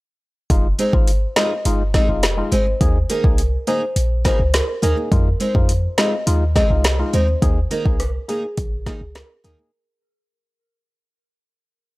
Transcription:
0.50 808-style bass F1, synth stab G#3 D#4 F4, kick, closed hi-hat
0.78 steel-string acoustic guitar G#3 C4 D#4 G#4, marimba C5, closed hi-hat
0.93 808-style bass G#1, synth stab G#3 D#4 F4, kick
1.07 closed hi-hat
1.36 steel-string acoustic guitar G#3 C4 D#4 G#4, synth stab G#3 D#4 F4, marimba D#5, snare, closed hi-hat
1.65 808-style bass G1, synth stab G#3 D#4 F4, closed hi-hat
1.94 steel-string acoustic guitar G#3 C4 D#4 G#4, marimba D#5, kick, snare, closed hi-hat
2.09 808-style bass F1, synth stab G#3 D#4 F4
2.23 snare, closed hi-hat
2.37 synth stab G#3 D#4 F4
2.52 808-style bass G#1, steel-string acoustic guitar G#3 C4 D#4 G#4, marimba C5, closed hi-hat
2.66 muted steel-string acoustic guitar stroke
2.81 808-style bass D#2, synth stab A#3 D#4 G#4, kick, closed hi-hat
3.09 steel-string acoustic guitar D#3 A#3 D#4 G#4, marimba A#4, closed hi-hat
3.24 808-style bass C2, synth stab A#3 D#4 G#4, kick
3.38 closed hi-hat
3.67 steel-string acoustic guitar D#3 A#3 D#4 G#4, synth stab A#3 D#4 G#4, marimba C5, closed hi-hat
3.96 808-style bass A#1, closed hi-hat
4.24 steel-string acoustic guitar D#3 A#3 D#4 G#4, synth stab A#3 D#4 G#4, marimba C5, kick, snare, closed hi-hat
4.39 808-style bass C#2
4.54 marimba A#4, snare, closed hi-hat
4.82 808-style bass D#2, steel-string acoustic guitar D#3 A#3 D#4 G#4, synth stab A#3 D#4 G#4, marimba A#4, closed hi-hat
4.97 muted steel-string acoustic guitar stroke
5.11 808-style bass F2, synth stab G#3 D#4 F4, kick, closed hi-hat
5.40 steel-string acoustic guitar G#3 C4 D#4 G#4, marimba C5, closed hi-hat
5.55 808-style bass F2, synth stab G#3 D#4 F4, kick
5.69 closed hi-hat
5.98 synth stab G#3 D#4 F4, steel-string acoustic guitar G#3 C4 D#4 G#4, marimba D#5, snare, closed hi-hat
6.26 808-style bass D#2, synth stab G#3 D#4 F4, closed hi-hat
6.55 steel-string acoustic guitar G#3 C4 D#4 G#4, marimba D#5, kick, snare, closed hi-hat
6.70 808-style bass C2, synth stab G#3 D#4 F4
6.84 snare, closed hi-hat
6.99 synth stab G#3 D#4 F4
7.13 808-style bass D#2, steel-string acoustic guitar G#3 C4 D#4 G#4, marimba C5, closed hi-hat
7.28 muted steel-string acoustic guitar stroke
7.42 808-style bass D#2, synth stab A#3 D#4 G#4, kick, closed hi-hat
7.71 steel-string acoustic guitar D#3 A#3 D#4 G#4, marimba A#4, closed hi-hat
7.85 808-style bass C2, synth stab A#3 D#4 G#4, kick
8.00 cross-stick, closed hi-hat
8.28 steel-string acoustic guitar D#3 A#3 D#4 G#4, synth stab A#3 D#4 G#4, marimba G#4, closed hi-hat
8.57 808-style bass A#1, kick, closed hi-hat
8.86 steel-string acoustic guitar D#3 A#3 D#4 G#4, synth stab A#3 D#4 G#4, marimba G#4, kick, snare, closed hi-hat
9.01 808-style bass C#2
9.15 marimba A#4, cross-stick, snare, closed hi-hat
9.44 808-style bass D#2, steel-string acoustic guitar D#3 A#3 D#4 G#4, synth stab A#3 D#4 G#4, marimba A#4, closed hi-hat
9.58 muted steel-string acoustic guitar stroke

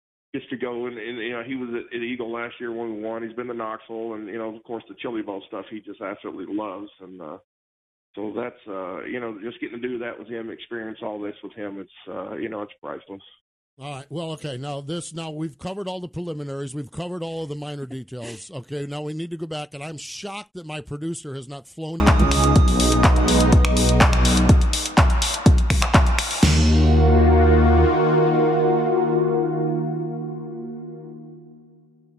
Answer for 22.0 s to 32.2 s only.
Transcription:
Already playing: detuned saw bass C#2, analog synth pad C#3 C#4 D#4 G#4, synth texture D#6
22.07 kick, clap, closed hi-hat
22.19 closed hi-hat, high conga, low conga
22.31 finger snap, open hi-hat
22.44 closed hi-hat, high woodblock
22.56 detuned saw bass B1, analog synth pad G#3 B3 D#4, kick, closed hi-hat
22.68 open hi-hat
22.80 open hi-hat
22.92 closed hi-hat
23.04 kick, clap, closed hi-hat
23.16 closed hi-hat
23.28 open hi-hat
23.40 closed hi-hat
23.52 kick, closed hi-hat
23.65 finger snap, closed hi-hat
23.77 open hi-hat
23.89 closed hi-hat
24.01 kick, clap, closed hi-hat
24.13 finger snap, closed hi-hat
24.25 open hi-hat
24.37 closed hi-hat
24.49 kick, closed hi-hat
24.61 closed hi-hat
24.73 open hi-hat
24.86 closed hi-hat
24.98 kick, clap, closed hi-hat
25.10 closed hi-hat
25.22 open hi-hat
25.34 closed hi-hat
25.46 kick, closed hi-hat
25.58 closed hi-hat
25.70 finger snap, kick, open hi-hat
25.82 finger snap, clap, closed hi-hat
25.94 kick, clap, closed hi-hat
26.07 closed hi-hat
26.19 finger snap, open hi-hat
26.31 open hi-hat
26.43 detuned saw bass D#2, analog synth pad D#3 A#3 F4 F#4, snare, crash

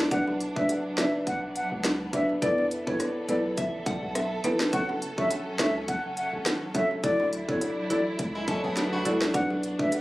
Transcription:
Already playing: string section D4
0.11 808-style bass B1, string section F#3 B3, marimba D4 F#4 B4 D5, flute F#5, kick, closed hi-hat
0.27 high bongo
0.40 closed hi-hat
0.56 808-style bass C#2, marimba D4 F#4 B4 D5, flute E5, kick, high bongo
0.69 closed hi-hat, high bongo
0.98 808-style bass F#1, marimba D4 F#4 B4 D5, flute E5, cross-stick, snare, closed hi-hat, low bongo
1.27 808-style bass B1, flute F#5, kick, closed hi-hat
1.56 flute F#5, closed hi-hat
1.72 808-style bass C#2
1.84 cross-stick, snare, closed hi-hat, high bongo
2.13 808-style bass B1, marimba D4 F#4 B4 D5, flute E5, kick, closed hi-hat, high bongo, low bongo
2.29 high bongo
2.42 808-style bass E2, string section E3 A4, marimba B3 E4 A4 B4, flute D5, kick, closed hi-hat
2.58 high bongo
2.71 closed hi-hat
2.87 808-style bass F#2, marimba B3 E4 A4 B4, flute C#5, kick, high bongo
3.00 cross-stick, closed hi-hat, high bongo
3.29 808-style bass B1, marimba B3 E4 A4 B4, flute D5, closed hi-hat, low bongo
3.57 808-style bass A1, synth bell E5, kick, closed hi-hat
3.86 synth bell F#5, kick, closed hi-hat
4.03 808-style bass B1
4.15 synth bell E5, cross-stick, closed hi-hat, high bongo
4.44 808-style bass A1, marimba B3 E4 A4 B4, closed hi-hat, high bongo, low bongo
4.60 cross-stick, snare, high bongo
4.73 808-style bass F#1, string section F#3 C#4, marimba C#4 F#4 A4 C#5, flute F#5, kick, closed hi-hat
4.89 high bongo
5.02 closed hi-hat
5.18 808-style bass A1, marimba C#4 F#4 A4 C#5, flute E5, kick, high bongo
5.30 closed hi-hat, high bongo
5.59 808-style bass C#2, marimba C#4 F#4 A4 C#5, flute E5, cross-stick, snare, closed hi-hat, low bongo
5.88 808-style bass F#1, flute F#5, kick, closed hi-hat
6.17 flute F#5, closed hi-hat
6.33 808-style bass G#1
6.46 cross-stick, snare, closed hi-hat, high bongo
6.75 808-style bass F#1, marimba C#4 F#4 A4 C#5, flute E5, kick, closed hi-hat, high bongo, low bongo
6.91 high bongo
7.04 808-style bass D2, string section D4 E4, marimba E4 F#4 A4 D5, flute D5, kick, closed hi-hat
7.20 high bongo
7.33 closed hi-hat
7.48 808-style bass E2, marimba E4 F#4 A4 D5, flute C#5, kick, high bongo
7.61 closed hi-hat, high bongo
7.90 808-style bass A1, marimba E4 F#4 A4 D5, flute D5, closed hi-hat, low bongo
8.19 808-style bass C#2, kick, closed hi-hat
8.35 steel-string acoustic guitar G#3 E4
8.48 steel-string acoustic guitar C#4 A4, kick, closed hi-hat
8.64 808-style bass D2, steel-string acoustic guitar B3 G#4
8.77 snare, closed hi-hat, high bongo
8.93 steel-string acoustic guitar A3 F#4
9.05 808-style bass C#2, marimba E4 F#4 A4 D5, closed hi-hat, high bongo, low bongo
9.21 cross-stick, snare, high bongo
9.34 808-style bass B1, string section B3, marimba D4 F#4 B4 D5, flute F#5, kick, closed hi-hat
9.50 high bongo
9.63 closed hi-hat
9.79 808-style bass C#2, marimba D4 F#4 B4 D5, flute E5, kick, high bongo
9.92 closed hi-hat, high bongo

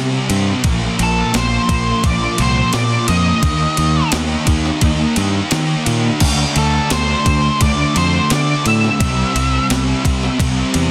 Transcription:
Already playing: fingered electric bass C3, distorted electric guitar C3 G3 C4
0.28 fingered electric bass G2, distorted electric guitar G3 C4, ride
0.64 fingered electric bass A#1, distorted electric guitar A#2 F3 A#3, kick, ride
0.98 fingered electric bass A#1, distorted electric guitar F3 A#3, ride
1.03 lead electric guitar A4
1.33 fingered electric bass A#1, distorted electric guitar A#2 F3 A#3, lead electric guitar C5, snare, ride
1.68 fingered electric bass A#1, distorted electric guitar F3 A#3, kick, ride
2.03 fingered electric bass A#1, distorted electric guitar A#2 F3 A#3, lead electric guitar D5, kick, ride
2.37 fingered electric bass C2, distorted electric guitar F3 A#3, lead electric guitar C5, ride
2.73 distorted electric guitar A#2 F3 A#3, fingered electric bass A#2, lead electric guitar D5, snare, ride
3.08 fingered electric bass F2, distorted electric guitar F3 A#3, lead electric guitar D#5, ride
3.42 fingered electric bass D#2, distorted electric guitar D#3 A#3 D#4, kick, ride
3.77 fingered electric bass D#2, distorted electric guitar A#3 D#4, ride
4.11 fingered electric bass D#2, distorted electric guitar D#3 A#3 D#4, snare, ride
4.46 fingered electric bass D#2, distorted electric guitar A#3 D#4, kick, ride
4.65 snare
4.81 fingered electric bass D#2, distorted electric guitar D#3 A#3 D#4, kick, ride
5.16 fingered electric bass G2, distorted electric guitar A#3 D#4, ride
5.51 distorted electric guitar D#3 A#3 D#4, fingered electric bass D#3, snare, ride
5.86 fingered electric bass A#2, distorted electric guitar A#3 D#4, ride
6.20 fingered electric bass D2, distorted electric guitar D3 A3 D4, kick, crash
6.56 fingered electric bass D2, distorted electric guitar A3 D4, lead electric guitar A4, ride
6.90 fingered electric bass D2, distorted electric guitar D3 A3 D4, lead electric guitar C5, snare, ride
7.25 fingered electric bass D2, distorted electric guitar A3 D4, kick, ride
7.60 fingered electric bass D2, distorted electric guitar D3 A3 D4, lead electric guitar D5, kick, ride
7.95 fingered electric bass F2, distorted electric guitar A3 D4, lead electric guitar C5, ride
8.30 distorted electric guitar D3 A3 D4, fingered electric bass D3, lead electric guitar D5, snare, ride
8.65 fingered electric bass A2, distorted electric guitar A3 D4, lead electric guitar E5, ride
8.84 snare
9.00 fingered electric bass C2, distorted electric guitar C3 G3 C4, kick, ride
9.34 fingered electric bass C2, distorted electric guitar G3 C4, ride
9.69 fingered electric bass C2, distorted electric guitar C3 G3 C4, snare, ride
10.04 fingered electric bass C2, distorted electric guitar G3 C4, kick, ride
10.23 snare
10.39 fingered electric bass C2, distorted electric guitar C3 G3 C4, kick, ride
10.73 fingered electric bass E2, distorted electric guitar G3 C4, ride

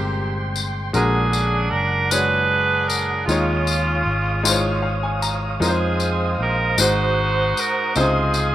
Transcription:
Already playing: fingered electric bass G1, grand piano A#2 G#3 C4 G4 A#4 C5, saxophone section A#3 C4 G4, tonewheel organ G5 C6
0.56 tambourine
0.93 fingered electric bass A#1, grand piano A#2 D3 G#3 F#4 A#4, saxophone section C#4 G#4, tonewheel organ F#5, tambourine
0.97 saxophone section D4
1.33 tambourine
1.71 fingered electric bass F#1, saxophone section A#4
2.11 grand piano G#3 D4 F#4 C#5, saxophone section G#4 B4, tambourine
2.15 saxophone section D4
2.88 saxophone section A#4, tambourine
3.26 fingered electric bass D#2, grand piano D#3 G#3 D#4 F4, saxophone section G#3 C#4 F4, tonewheel organ C#5 F5 D#6, tambourine
3.30 grand piano C#5
3.67 tambourine
4.05 fingered electric bass G#1
4.43 grand piano G#3 D#4 F4 C5, tambourine
4.51 grand piano C#5
4.82 grand piano F5
5.03 grand piano G#5
5.22 grand piano A#5, tambourine
5.60 fingered electric bass F2, grand piano G#3 D#4 F4 A#4, saxophone section C4 D#4 G#4, tonewheel organ C5 D#6, tambourine
5.68 grand piano C5
6.00 tambourine
6.39 fingered electric bass A#1, saxophone section A#4
6.78 fingered electric bass G#1, grand piano G#2 G#3 D#4 F#4 C5, saxophone section D#4 F#4 C5, tonewheel organ F#5, tambourine
7.57 saxophone section A#4, tambourine
7.95 fingered electric bass C#2, grand piano C3 C#3 D#4 F4 C5, saxophone section C4 F4 G#4, tonewheel organ D#5 F5 C6, tambourine
8.34 tambourine

